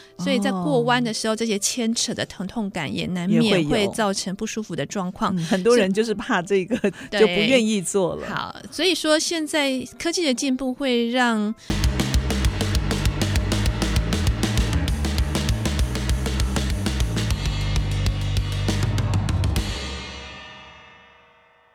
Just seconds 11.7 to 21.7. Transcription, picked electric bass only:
11.70 11.82 G1 medium
11.84 11.98 C2 medium
11.99 12.13 C3 loud
12.14 12.28 C2 medium
12.29 12.43 C2 medium
12.45 12.58 G1 loud
12.59 12.73 G1 loud
12.75 12.88 G1 loud
12.89 13.03 G1 medium
13.05 13.19 G1 loud
13.20 13.34 G1 medium
13.36 13.50 G1 medium
13.52 13.65 G#1 loud
13.66 13.80 A1 medium
13.82 13.96 A1 loud
13.96 14.10 A1 loud
14.14 14.27 E1 medium
14.27 14.41 A1 loud
14.43 14.56 A2 medium
14.57 14.71 A1 medium
14.74 14.87 E2 loud
14.89 15.15 D2 medium
15.19 15.32 D2 loud
15.34 15.47 D2 medium
15.49 15.62 A2 medium
15.65 15.77 D2 medium
15.79 16.10 B1 medium
16.10 16.36 C2 medium
16.40 16.53 C2 loud
16.55 16.68 C2 medium
16.71 16.84 G2 medium
16.86 16.99 C2 medium
17.00 17.27 A1 medium
17.31 19.48 G1 loud
19.56 19.68 G1 medium

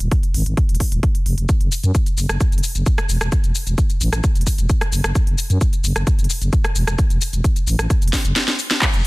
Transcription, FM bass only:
0.00 0.08 D#1 medium
0.34 0.43 G#1 medium
0.46 0.54 G#1 medium
0.69 0.77 D#1 medium
0.92 1.00 D#1 medium
1.26 1.34 F1 medium
1.38 1.46 F1 medium
1.61 1.69 F#1 medium
1.84 1.92 F#2 medium
2.18 2.26 F#1 medium
2.29 2.37 F#1 medium
2.52 2.60 F#1 medium
2.75 2.83 F#1 medium
3.09 3.18 E1 medium
3.21 3.29 E1 medium
3.44 3.52 E1 medium
3.67 3.75 E1 medium
4.01 4.09 A1 loud
4.13 4.21 A1 medium
4.36 4.43 E1 medium
4.58 4.66 E1 medium
4.92 5.01 F#1 medium
5.04 5.12 F#1 medium
5.27 5.35 F#1 medium
5.50 5.58 F#2 medium
5.84 5.92 F#1 loud
5.96 6.04 F#1 medium
6.19 6.27 F#1 medium
6.42 6.50 F#1 medium
6.76 6.84 E1 medium
6.87 6.95 E1 medium
7.10 7.18 E1 medium
7.33 7.41 E1 medium
7.67 7.76 A1 medium
7.79 7.87 A1 medium
8.02 8.10 E1 medium
8.25 8.33 F#1 medium
8.94 9.01 F1 medium

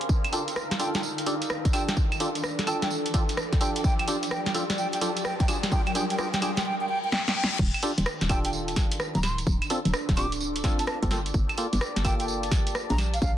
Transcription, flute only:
0.79 0.89 G5 medium
0.95 1.00 G5 medium
1.73 1.83 G5 medium
1.88 1.94 G5 medium
2.67 2.77 G5 medium
2.82 2.88 G5 medium
3.61 3.70 G5 medium
3.76 3.81 G5 medium
3.84 3.94 G5 medium
4.00 4.05 G5 medium
4.31 4.41 G5 medium
4.46 4.52 G5 medium
4.78 4.88 G5 medium
4.93 4.98 G5 medium
5.25 5.35 G5 medium
5.40 5.45 G5 medium
5.72 5.81 G5 medium
5.87 5.92 G5 medium
5.95 6.05 G5 medium
6.10 6.16 G5 medium
6.19 6.28 G5 medium
6.34 6.39 G5 medium
6.42 6.52 G5 medium
6.57 6.62 G5 medium
6.65 6.75 G5 medium
6.81 6.86 G5 medium
6.89 6.99 G5 medium
7.04 7.09 G5 medium
7.12 7.22 G5 loud
7.27 7.33 G5 medium
7.36 7.45 G5 loud
7.51 7.56 G5 medium
8.30 8.39 G5 medium
8.45 8.50 G5 medium
9.15 9.22 A#5 medium
9.23 9.38 C6 medium
10.17 10.32 D6 loud
10.79 10.84 A5 medium
10.87 10.97 A5 medium
12.05 12.14 G5 medium
12.20 12.25 G5 medium
12.90 12.97 A#5 medium
13.14 13.20 F5 medium
13.22 13.31 F5 medium

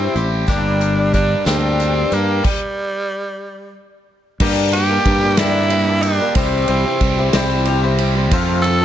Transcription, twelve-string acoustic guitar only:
0.00 0.16 C3 medium
0.00 0.48 G3 medium
0.00 0.16 C4 medium
0.00 0.15 E4 medium
0.00 0.14 G4 medium
0.15 0.49 C4 soft
0.15 0.48 E4 medium
0.15 0.48 G4 medium
0.48 1.13 G2 medium
0.48 1.14 D3 medium
0.48 1.12 G3 medium
0.48 1.12 A#3 medium
0.48 1.13 D4 medium
0.48 1.14 G4 medium
1.13 1.45 G3 medium
1.13 1.45 A#3 medium
1.13 1.45 D4 medium
1.13 1.44 G4 medium
1.45 2.12 G2 medium
1.45 2.12 D3 medium
1.45 2.12 G3 medium
1.45 2.11 A#3 medium
1.45 2.11 D4 medium
1.45 2.09 G4 medium
2.10 2.45 G3 soft
2.10 2.45 A#3 soft
2.10 2.44 D4 medium
2.10 2.44 G4 medium
4.40 4.73 G2 medium
4.40 4.73 D3 medium
4.40 4.72 G3 loud
4.40 4.72 A#3 loud
4.40 4.73 D4 loud
4.40 4.74 G4 loud
4.73 4.89 G3 medium
4.73 4.89 A#3 medium
4.73 4.89 D4 medium
4.73 4.88 G4 medium
4.89 5.22 G3 soft
4.89 5.21 A#3 medium
4.89 5.21 D4 soft
4.89 5.20 G4 medium
5.21 5.39 G3 medium
5.21 5.39 A#3 medium
5.21 5.38 D4 medium
5.21 5.38 G4 medium
5.39 5.71 G2 medium
5.39 5.72 D3 medium
5.39 5.70 G3 medium
5.39 5.70 A#3 medium
5.39 5.71 D4 loud
5.39 5.72 G4 medium
5.71 5.87 G3 medium
5.71 5.87 A#3 medium
5.71 5.86 D4 medium
5.71 5.85 G4 medium
5.86 6.20 G3 soft
5.86 6.20 A#3 medium
5.86 6.19 D4 medium
5.86 6.17 G4 medium
6.18 6.34 G3 soft
6.18 6.36 A#3 soft
6.18 6.36 D4 soft
6.18 6.36 G4 soft
6.35 6.68 C3 medium
6.35 6.66 G3 medium
6.35 6.67 C4 medium
6.35 6.68 E4 medium
6.35 6.69 G4 medium
6.67 6.85 G3 medium
6.67 6.85 C4 medium
6.67 6.85 E4 medium
6.67 6.82 G4 medium
6.84 7.19 C4 soft
6.84 7.17 E4 medium
6.84 7.16 G4 medium
7.17 7.33 C4 medium
7.17 7.34 E4 medium
7.17 7.34 G4 medium
7.33 7.66 C3 loud
7.33 7.65 G3 loud
7.33 7.66 C4 loud
7.33 7.66 E4 loud
7.33 7.67 G4 loud
7.66 7.83 G3 medium
7.66 7.83 C4 medium
7.66 7.82 E4 medium
7.66 7.81 G4 medium
7.82 8.16 C4 medium
7.82 8.15 E4 medium
7.82 8.14 G4 medium
8.15 8.31 C4 medium
8.15 8.32 E4 medium
8.15 8.32 G4 medium
8.31 8.63 F3 loud
8.31 8.64 C4 loud
8.31 8.65 F4 loud
8.31 8.65 A4 loud
8.64 8.80 F3 medium
8.64 8.81 F4 medium
8.64 8.80 A4 medium
8.81 8.85 A4 medium

